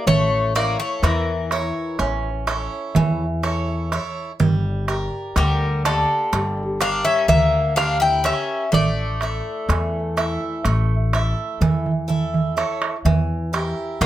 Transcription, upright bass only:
0.07 0.74 A1 medium
1.03 1.70 E2 loud
1.99 2.67 A1 medium
2.96 3.97 E2 medium
4.40 5.08 G1 medium
5.36 6.04 D2 loud
6.33 7.00 G1 medium
7.28 8.29 D2 medium
8.73 9.40 A1 medium
9.69 10.36 E2 medium
10.65 11.32 A1 medium
11.61 12.62 E2 medium
13.05 13.72 E2 medium
14.01 14.05 A#2 loud

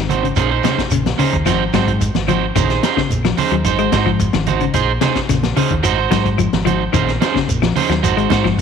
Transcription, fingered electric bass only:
0.00 0.30 G#1 medium
0.37 0.60 A#1 medium
0.91 1.14 A#1 medium
1.34 1.44 D#2 medium
1.46 1.69 G#1 medium
1.74 2.08 G#2 medium
2.15 2.49 G#1 medium
2.56 2.78 A#1 medium
3.10 3.33 A#1 medium
3.52 3.63 D#2 medium
3.64 3.88 G#1 medium
3.93 4.27 G#2 medium
4.34 4.68 G#1 medium
4.74 4.97 A#1 medium
5.29 5.52 A#1 medium
5.71 5.82 D#2 medium
5.83 6.07 G#1 loud
6.12 6.46 G#2 medium
6.53 6.87 G#1 medium
6.94 7.17 A#1 medium
7.48 7.71 A#1 medium
7.89 8.01 D#2 medium
8.02 8.26 G#1 loud
8.31 8.62 G#2 medium

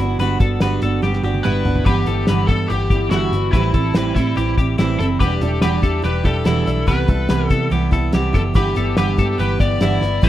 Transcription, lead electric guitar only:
1.44 1.87 B4 medium
1.85 2.50 G4 medium
2.47 2.70 A4 medium
2.68 3.10 G4 medium
3.10 3.50 F#4 medium
3.52 4.14 E4 medium
4.15 4.54 E4 medium
5.00 5.05 A4 medium
5.20 5.59 G4 medium
5.62 6.01 G4 medium
6.05 6.25 B4 medium
6.25 6.88 A4 medium
6.88 7.46 B4 medium
7.46 7.68 A4 medium
8.35 8.41 A4 medium
8.56 8.97 G4 medium
8.98 9.37 G4 medium
9.40 9.59 B4 medium
9.60 10.25 D5 medium
10.23 10.29 C5 medium

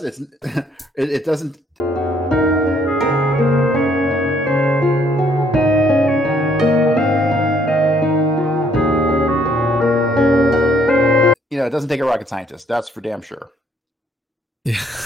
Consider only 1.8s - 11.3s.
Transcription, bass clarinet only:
1.80 2.33 F2 medium
2.31 2.92 F#2 medium
3.03 3.76 C#3 medium
3.74 4.35 F#2 medium
4.46 5.54 C#3 medium
5.52 6.13 G#2 medium
6.23 6.97 D#3 medium
6.96 7.56 G#2 medium
7.67 8.75 D#3 medium
8.73 9.34 D#2 medium
9.44 10.17 A#2 medium
10.16 10.76 D#2 medium
10.87 11.34 A#2 medium

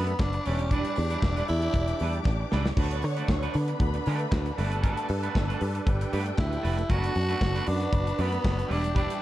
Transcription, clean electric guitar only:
0.00 0.11 A3 medium
0.08 muted clean electric guitar stroke medium
0.21 muted clean electric guitar stroke soft
0.34 muted clean electric guitar stroke soft
0.45 0.62 G3 medium
0.45 0.60 D4 medium
0.45 0.59 E4 medium
0.45 0.59 B4 medium
0.60 muted clean electric guitar stroke soft
0.72 0.95 G3 medium
0.72 0.95 D4 medium
0.72 0.95 E4 medium
0.72 0.96 B4 medium
1.11 1.23 G3 medium
1.11 1.23 D4 soft
1.11 1.23 E4 medium
1.11 1.23 B4 medium
1.37 1.47 G3 medium
1.37 1.47 D4 medium
1.37 1.48 E4 medium
1.37 1.48 B4 medium
1.48 muted clean electric guitar stroke soft
1.63 muted clean electric guitar stroke soft
1.75 muted clean electric guitar stroke soft
1.89 muted clean electric guitar stroke soft
2.02 2.18 G3 medium
2.02 2.15 D4 medium
2.02 2.15 E4 medium
2.02 2.14 B4 medium
2.16 muted clean electric guitar stroke soft
2.27 muted clean electric guitar stroke soft
2.40 muted clean electric guitar stroke soft
2.51 2.68 G3 medium
2.51 2.66 D4 medium
2.51 2.65 E4 medium
2.51 2.65 B4 medium
2.66 muted clean electric guitar stroke medium
2.78 3.01 A3 medium
2.78 3.01 D4 medium
2.78 3.02 F#4 loud
2.78 3.02 B4 loud
3.04 muted clean electric guitar stroke soft
3.17 3.28 A3 medium
3.17 3.28 D4 medium
3.17 3.28 F#4 medium
3.17 3.29 B4 medium
3.29 muted clean electric guitar stroke soft
3.42 3.54 A3 medium
3.42 3.55 D4 medium
3.42 3.54 F#4 medium
3.42 3.55 B4 medium
3.55 muted clean electric guitar stroke soft
3.69 muted clean electric guitar stroke soft
3.80 muted clean electric guitar stroke soft
3.95 muted clean electric guitar stroke soft
4.07 4.27 A3 medium
4.07 4.20 D4 medium
4.07 4.20 F#4 medium
4.07 4.19 B4 medium
4.20 muted clean electric guitar stroke soft
4.32 muted clean electric guitar stroke soft
4.46 muted clean electric guitar stroke soft
4.58 4.71 A3 medium
4.58 4.70 D4 medium
4.58 4.69 F#4 medium
4.58 4.69 B4 medium
4.70 4.81 A3 medium
4.70 4.81 D4 medium
4.70 4.82 F#4 medium
4.70 4.82 B4 medium
4.82 5.06 A3 medium
4.82 5.07 D4 medium
4.82 5.07 F#4 loud
4.82 5.07 B4 loud
5.09 muted clean electric guitar stroke soft
5.23 5.34 A3 soft
5.23 5.35 D4 medium
5.23 5.35 F#4 medium
5.23 5.35 B4 medium
5.35 muted clean electric guitar stroke soft
5.48 5.60 A3 medium
5.48 5.61 D4 medium
5.48 5.61 F#4 medium
5.48 5.61 B4 medium
5.62 muted clean electric guitar stroke soft
5.75 muted clean electric guitar stroke medium
5.87 muted clean electric guitar stroke soft
6.01 muted clean electric guitar stroke soft
6.13 6.29 A3 medium
6.13 6.25 D4 medium
6.13 6.25 F#4 medium
6.13 6.24 B4 medium
6.25 muted clean electric guitar stroke soft
6.38 muted clean electric guitar stroke soft
6.51 muted clean electric guitar stroke medium
6.62 6.80 A3 medium
6.62 6.77 D4 medium
6.62 6.76 F#4 medium
6.62 6.77 B4 medium
6.77 muted clean electric guitar stroke soft
6.89 7.13 A3 medium
6.89 7.13 D4 medium
6.89 7.13 F#4 medium
6.89 7.13 B4 medium
7.15 muted clean electric guitar stroke soft
7.28 7.40 A3 soft
7.28 7.40 D4 medium
7.28 7.40 F#4 medium
7.28 7.41 B4 medium
7.41 muted clean electric guitar stroke soft
7.55 7.66 A3 medium
7.55 7.66 D4 medium
7.55 7.67 F#4 medium
7.55 7.67 B4 medium
7.67 muted clean electric guitar stroke soft
7.81 muted clean electric guitar stroke soft
7.93 muted clean electric guitar stroke soft
8.06 muted clean electric guitar stroke soft
8.18 8.35 A3 medium
8.18 8.32 D4 medium
8.18 8.31 F#4 medium
8.18 8.31 B4 medium
8.32 muted clean electric guitar stroke soft
8.44 muted clean electric guitar stroke soft
8.57 muted clean electric guitar stroke soft
8.68 8.86 G3 medium
8.68 8.83 D4 medium
8.68 8.82 E4 loud
8.68 8.81 B4 medium
8.83 muted clean electric guitar stroke soft
8.95 9.19 G3 medium
8.95 9.19 D4 medium
8.95 9.20 E4 medium
8.95 9.20 B4 medium

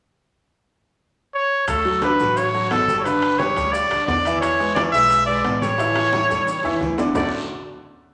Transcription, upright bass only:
1.68 2.16 D2 medium
2.20 2.67 A1 medium
2.71 3.51 G1 medium
3.57 3.88 D2 medium
3.91 4.07 D2 medium
4.08 4.88 E2 medium
4.93 5.41 B1 medium
5.45 6.24 A1 medium
6.30 6.62 E2 medium
6.64 6.80 E2 medium
6.81 7.11 D2 medium
7.15 7.31 D2 medium

